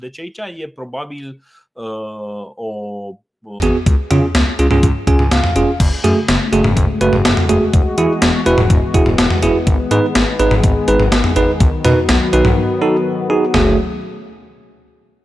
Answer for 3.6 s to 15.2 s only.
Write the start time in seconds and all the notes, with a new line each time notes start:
3.62 G#1 B3 F#4 G#4, closed hi-hat
3.86 C#2, kick, closed hi-hat
4.11 C#3 C#4 F4 G#4, closed hi-hat, mid tom
4.35 C#2, snare, closed hi-hat
4.59 C#2 C#4 F4 G#4, closed hi-hat
4.71 C#2 C#4 F4 G#4, mid tom
4.83 C#2, kick, closed hi-hat
5.07 C#2 C#4 F4 G#4 G#5, kick, closed hi-hat
5.19 C#2, mid tom
5.31 C#2 F5, snare, closed hi-hat
5.44 mid tom
5.56 F1 C#4 F4 G#4, closed hi-hat
5.80 F#1 C#3 G#3 A3 F#4, kick, closed hi-hat, crash
6.04 F#2 A3 F#4 G#4, closed hi-hat
6.28 F#1, snare, closed hi-hat
6.53 F#1 A3 F#4 G#4, closed hi-hat
6.64 F#1, mid tom
6.77 F#1, kick, closed hi-hat
7.01 F#1 A3 F#4 B4, closed hi-hat
7.13 F#1, mid tom
7.25 F#1, snare, closed hi-hat
7.37 mid tom
7.49 F#1 A3 F#4 G#4, closed hi-hat
7.73 E1 E3 B3, kick, closed hi-hat
7.98 E2 E4 F#4 G#4, closed hi-hat
8.22 E1, snare, closed hi-hat
8.46 E1 E4 F#4 B4, closed hi-hat
8.58 E1, mid tom
8.70 E1, kick, closed hi-hat
8.94 E1 E4 F#4 G#4, kick, closed hi-hat
9.06 E1, mid tom
9.18 E1, snare, closed hi-hat
9.31 mid tom
9.43 F#1 E4 F#4 G#4, closed hi-hat
9.67 G#1 D#3 G#3 G#4, kick, closed hi-hat
9.91 G#2 D#4 G#4 B4, closed hi-hat
10.15 G#1, snare, closed hi-hat
10.39 G#1 D#4 G#4 B4, closed hi-hat
10.51 G#1, mid tom
10.64 G#1, kick, closed hi-hat
10.88 G#1 D#4 G#4 B4, closed hi-hat
11.00 G#1, mid tom
11.12 G#1, snare, closed hi-hat
11.24 mid tom
11.36 G#1 D#4 G#4 B4, closed hi-hat
11.60 B1 F#3 B3 F#4, kick, closed hi-hat
11.85 B2 D#4 F#4 B4, closed hi-hat, mid tom
12.09 B1, snare, closed hi-hat
12.33 B1 D#4 F#4 B4, closed hi-hat
12.45 B1, mid tom
12.82 D#4 F#4 A4
13.30 D#4 F#4 G#4
13.54 F#1 A3 F#4 G#4, snare, floor tom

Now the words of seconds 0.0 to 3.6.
deci aici e probabil uh, o